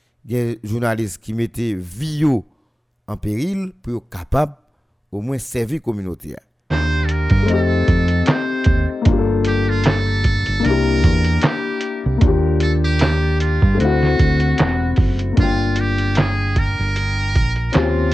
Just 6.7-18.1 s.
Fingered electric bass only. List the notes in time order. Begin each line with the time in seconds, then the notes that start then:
Already playing: D#2
7.31 G2
7.49 F2
7.89 F2
8.67 D#2
9.07 G1
10.48 G1
10.65 C2
11.04 E2
12.06 C2
12.22 D#2
13.63 G2
13.81 D2
14.20 D2
14.60 E1
14.98 F#1
15.38 G1
16.79 G1
17.36 A#1
17.76 D#2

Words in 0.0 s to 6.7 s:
il des journalistes qui mettent vie en péril pour être capable au moins servir la communauté.